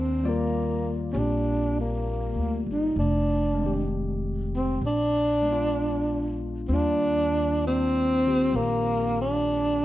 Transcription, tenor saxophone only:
0.00 0.30 C4 medium
0.28 1.01 A#3 medium
1.12 1.20 C#4 soft
1.19 1.79 D4 medium
1.81 2.66 A#3 medium
2.72 2.97 D#4 medium
2.99 3.86 D4 medium
4.56 4.81 C4 medium
4.86 6.38 D4 medium
6.68 6.76 C4 soft
6.75 7.64 D4 medium
7.67 8.57 C4 medium
8.56 9.17 A#3 medium
9.22 9.85 D4 medium

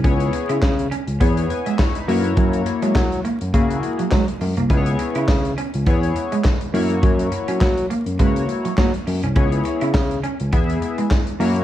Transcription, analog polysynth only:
0.04 0.53 B3 medium
0.04 0.53 E4 medium
0.04 0.53 G#4 medium
0.04 0.54 C#5 loud
1.20 1.70 B3 medium
1.20 1.50 E4 medium
1.20 1.50 G#4 medium
1.20 1.50 C#5 medium
1.50 1.66 B4 medium
1.50 1.65 G#5 medium
1.66 1.78 G#4 medium
1.66 1.78 E5 medium
1.79 1.95 E4 medium
1.79 1.94 C#5 medium
1.95 2.23 D#4 medium
1.95 2.23 B4 medium
2.07 3.02 A#3 medium
2.07 3.02 E4 medium
2.07 3.02 F#4 medium
2.07 3.02 C#5 loud
3.53 4.03 A#3 medium
3.53 4.03 E4 medium
3.53 4.03 F#4 medium
3.53 4.03 G#4 medium
4.70 5.19 B3 medium
4.70 5.19 E4 medium
4.70 5.19 G#4 medium
4.70 4.78 B4 medium
4.77 5.23 C#5 loud
5.86 6.36 B3 medium
5.86 6.36 E4 medium
5.86 6.36 G#4 medium
5.86 6.36 C#5 loud
6.74 7.68 A#3 medium
6.74 7.68 E4 medium
6.74 7.68 F#4 medium
6.74 7.68 C#5 loud
8.19 8.69 A#3 medium
8.19 8.69 E4 medium
8.19 8.69 F#4 medium
8.19 8.27 B4 medium
8.26 8.72 C#5 medium
9.36 9.85 B3 medium
9.36 9.85 E4 medium
9.36 9.85 G#4 medium
9.36 9.86 C#5 medium
10.52 11.02 B3 medium
10.52 11.02 E4 medium
10.52 11.02 G#4 medium
10.52 11.02 E5 medium
11.40 11.64 A#3 loud
11.40 11.64 E4 medium
11.40 11.64 F#4 medium
11.40 11.64 C#5 loud

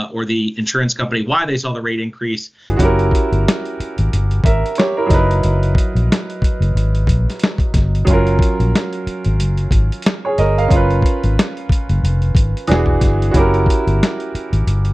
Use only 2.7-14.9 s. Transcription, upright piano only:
2.70 2.82 E3 medium
2.70 2.82 D4 medium
2.70 2.76 F#4 medium
2.70 2.81 G#4 medium
2.76 5.06 C#4 medium
2.76 4.41 E4 medium
2.76 5.05 F#4 medium
2.82 4.42 G4 medium
2.82 4.43 A#4 medium
4.45 4.76 A#4 medium
4.45 4.76 E5 medium
4.78 4.96 G4 medium
4.78 4.96 C#5 medium
4.97 5.28 E4 medium
4.97 5.10 A#4 medium
5.06 7.68 F#3 medium
5.06 7.70 D#4 medium
5.12 7.71 A#4 medium
5.12 7.72 B4 medium
8.05 10.66 F#3 medium
8.05 10.66 C#4 medium
8.10 10.68 F4 medium
8.10 10.04 A#4 medium
10.25 10.38 G#4 medium
10.25 10.38 C#5 medium
10.39 10.57 A#4 medium
10.39 10.56 D#5 medium
10.58 10.89 A#4 soft
10.58 10.89 F5 medium
10.68 12.63 C#4 medium
10.72 12.65 F4 medium
10.72 12.67 B4 medium
12.68 13.34 E3 medium
12.68 13.35 D4 medium
12.68 13.30 F#4 medium
12.68 13.36 G#4 medium
13.31 14.93 C#4 medium
13.31 14.93 E4 medium
13.31 14.93 F#4 medium
13.37 14.93 G4 medium
13.37 14.93 A#4 medium

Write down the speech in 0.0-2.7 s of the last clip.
or the insurance company why they saw the rate increase,